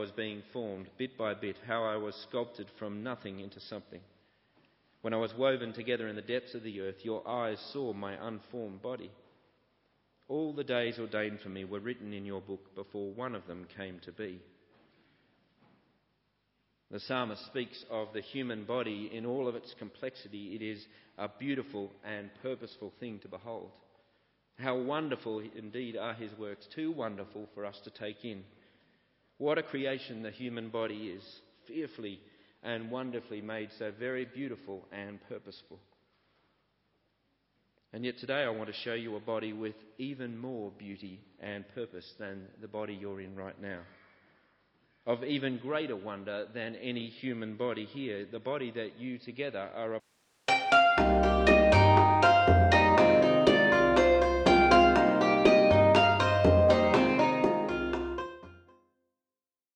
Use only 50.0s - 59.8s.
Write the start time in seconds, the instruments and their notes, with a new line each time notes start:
50.48 cuban tres G5
50.72 cuban tres F5
50.97 upright bass C2, nylon-string guitar C3 G3 A#3 D#4 G4, high bongo
51.23 cuban tres G4, high bongo
51.47 nylon-string guitar C3 G3 A#3 D#4 G4, cuban tres D#5, high bongo
51.72 upright bass G2, cuban tres D#4 G5
51.97 muted nylon-string guitar stroke, high bongo
52.22 cuban tres C5 F5, high bongo
52.47 upright bass F2, nylon-string guitar G3 A#3 D#4 G4, high bongo, low bongo
52.72 nylon-string guitar G3 A#3 D#4 G4, cuban tres D#4 D#5, high bongo
52.96 nylon-string guitar C3 D#3 G#3 C4 F4, cuban tres C4, high bongo
53.22 cuban tres D#4, high bongo
53.46 nylon-string guitar C3 D#3 G#3 C4 F4, cuban tres D5, high bongo
53.71 upright bass C2, cuban tres F4
53.95 cuban tres C5, muted nylon-string guitar stroke, high bongo
54.22 cuban tres C5, high bongo
54.45 upright bass C2, nylon-string guitar D#3 G#3 C4 F4, cuban tres F4 G5, high bongo, low bongo
54.70 nylon-string guitar D#3 G#3 C4 F4, cuban tres C5 F5, high bongo
54.95 nylon-string guitar C3 G3 A#3 D#4 G4, high bongo
55.21 cuban tres G4, high bongo
55.45 nylon-string guitar C3 G3 A#3 D#4 G4, cuban tres D#5, high bongo
55.70 upright bass G2, cuban tres D#4
55.95 cuban tres F5, muted nylon-string guitar stroke, high bongo
56.19 cuban tres C5 D#5, high bongo
56.43 upright bass F2, nylon-string guitar G3 A#3 D#4 G4, high bongo, low bongo
56.68 nylon-string guitar G3 A#3 D#4 G4, cuban tres D#4 C5, high bongo
56.93 nylon-string guitar C3 D#3 G#3 C4 F4, cuban tres C4, high bongo
57.19 cuban tres D#4, high bongo
57.43 nylon-string guitar C3 D#3 G#3 C4 F4, high bongo
57.68 upright bass C2, cuban tres F4
57.93 muted nylon-string guitar stroke, high bongo
58.18 upright bass D#2, cuban tres C5, high bongo
58.43 upright bass F2, nylon-string guitar D#3 G#3 C4 F4, cuban tres F4, high bongo, low bongo
58.67 nylon-string guitar D#3 G#3 C4 F4, cuban tres C5, high bongo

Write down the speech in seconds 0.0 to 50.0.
was being formed, bit by bit, how I was sculpted from nothing into something. When I was woven together in the depths of the earth, your eyes saw my unformed body. All the days ordained for me were written in your book before one of them came to be. The psalmist speaks of the human body in all of its complexity. It is a beautiful and purposeful thing to behold. How wonderful indeed are his works, too wonderful for us to take in. What a creation the human body is, fearfully and wonderfully made, so very beautiful and purposeful. And yet today I want to show you a body with even more beauty and purpose than the body you're in right now. Of even greater wonder than any human body here, the body that you together are a